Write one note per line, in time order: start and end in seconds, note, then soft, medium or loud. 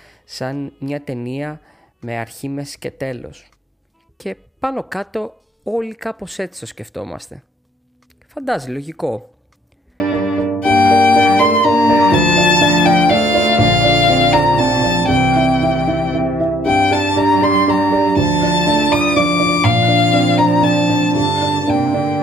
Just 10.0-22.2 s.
10.00 10.65 G2 soft
10.00 10.39 G3 medium
10.00 10.65 G3 medium
10.00 10.12 D4 soft
10.00 10.37 D4 medium
10.00 10.65 D4 medium
10.00 10.12 A#4 soft
10.00 10.12 D5 soft
10.00 10.65 D5 medium
10.12 10.36 D4 soft
10.12 10.36 A#4 soft
10.12 10.36 D5 soft
10.38 10.62 A#4 soft
10.38 10.62 D5 soft
10.64 10.90 G2 medium
10.64 11.17 A#3 medium
10.64 12.09 A#3 medium
10.64 12.10 D4 medium
10.64 15.06 D5 medium
10.64 11.40 G5 loud
10.91 11.13 A#4 soft
10.91 11.13 D5 soft
11.15 11.40 G3 medium
11.15 11.37 D4 soft
11.15 11.38 A#4 medium
11.15 11.38 D5 medium
11.39 11.64 A3 medium
11.39 11.62 A#4 soft
11.39 11.62 D5 medium
11.39 11.65 C6 medium
11.64 11.91 A#3 medium
11.64 11.86 D4 soft
11.64 11.87 A#4 medium
11.64 11.87 D5 medium
11.64 12.15 A#5 medium
11.89 12.16 G3 medium
11.89 12.11 A#4 medium
11.89 12.11 D5 medium
12.12 12.36 D2 medium
12.12 12.60 F3 medium
12.12 13.59 A3 medium
12.12 15.10 F4 medium
12.12 12.87 A5 loud
12.36 12.58 F4 medium
12.36 12.59 D5 medium
12.61 13.08 F3 medium
12.61 12.83 D4 medium
12.61 12.83 F4 medium
12.61 12.83 D5 medium
12.85 13.07 F4 medium
12.85 13.08 D5 medium
12.85 13.11 G5 loud
13.09 13.60 A3 medium
13.09 13.32 D4 medium
13.09 13.32 F4 medium
13.09 13.32 D5 medium
13.09 13.58 F5 loud
13.34 13.56 F4 medium
13.34 13.56 D5 medium
13.58 13.82 A#1 medium
13.58 13.82 D3 medium
13.58 16.66 C4 medium
13.58 14.34 F5 loud
13.83 14.59 D3 medium
13.83 14.05 F4 medium
13.83 14.06 D5 medium
14.09 14.31 C4 soft
14.09 14.31 F4 soft
14.09 14.31 D5 soft
14.33 14.56 F4 soft
14.33 14.56 D5 medium
14.33 14.60 A#5 medium
14.58 14.85 C3 medium
14.58 14.81 C4 soft
14.58 14.81 F4 soft
14.58 14.82 D5 soft
14.58 15.08 A5 medium
14.83 15.09 F3 soft
14.83 15.07 F4 soft
14.83 15.07 D5 soft
15.08 15.34 C2 soft
15.08 16.43 E3 soft
15.08 16.67 E4 medium
15.08 16.66 E5 medium
15.08 16.11 G5 medium
15.36 15.59 E4 soft
15.36 15.60 E5 soft
15.62 15.86 C4 soft
15.62 15.86 E4 soft
15.62 15.86 E5 soft
15.87 16.11 E4 soft
15.87 16.11 E5 soft
16.14 16.37 C4 soft
16.14 16.38 E4 soft
16.14 16.38 E5 soft
16.39 16.63 E4 soft
16.39 16.64 E5 soft
16.65 16.91 G2 soft
16.65 18.14 G3 medium
16.65 19.65 D4 medium
16.65 18.18 G4 soft
16.65 22.23 D5 medium
16.65 16.94 G5 medium
16.91 17.15 G4 soft
16.91 17.15 D5 soft
16.91 17.19 A5 medium
17.16 17.39 D4 soft
17.16 17.40 G4 soft
17.16 17.40 D5 soft
17.16 17.45 A#5 medium
17.42 17.65 G4 soft
17.42 17.65 D5 soft
17.42 17.71 C6 medium
17.67 17.90 D4 soft
17.67 17.90 G4 soft
17.67 17.90 D5 soft
17.67 18.17 A#5 medium
17.92 18.15 G4 soft
17.92 18.15 D5 soft
18.17 18.41 D2 medium
18.17 18.68 F3 medium
18.17 21.15 F4 medium
18.17 18.93 A5 medium
18.42 18.65 F4 soft
18.42 18.65 D5 soft
18.66 18.91 A3 medium
18.66 18.89 D4 soft
18.66 18.89 F4 soft
18.66 18.89 D5 soft
18.91 19.18 G3 medium
18.91 19.13 F4 soft
18.91 19.14 D5 soft
18.91 19.18 D#6 medium
19.16 19.65 F3 medium
19.16 19.38 D4 soft
19.16 19.38 F4 soft
19.16 19.38 D5 soft
19.16 19.66 D6 medium
19.40 19.62 F4 soft
19.40 19.62 D5 soft
19.64 19.88 A#2 soft
19.64 21.17 F3 medium
19.64 21.15 C4 medium
19.64 20.39 F5 medium
19.88 20.10 D4 soft
19.88 20.11 D5 soft
20.13 20.35 C4 soft
20.13 20.36 D4 soft
20.13 20.36 D5 soft
20.38 20.61 D4 soft
20.38 20.61 D5 soft
20.38 20.65 A#5 medium
20.63 20.86 C4 soft
20.63 20.86 D4 soft
20.63 20.86 D5 soft
20.63 21.15 A5 medium
20.89 21.12 D4 soft
20.89 21.13 D5 soft
21.15 21.40 G2 soft
21.15 21.63 D3 soft
21.15 22.23 A#3 soft
21.15 22.23 D4 soft
21.15 21.71 A5 medium
21.42 21.65 D4 soft
21.42 21.65 D5 soft
21.67 21.96 C3 soft
21.67 21.91 A#3 soft
21.67 21.91 D4 soft
21.67 21.92 D5 soft
21.67 22.23 G5 soft
21.94 22.21 D3 soft
21.94 22.18 D4 soft
21.94 22.18 D5 soft
22.20 22.23 G3 soft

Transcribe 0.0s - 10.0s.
σαν μια ταινία με αρχή, μέση και τέλος. Και πάνω κάτω όλοι κάπως έτσι το σκεφτόμαστε. Φαντάζει λογικό.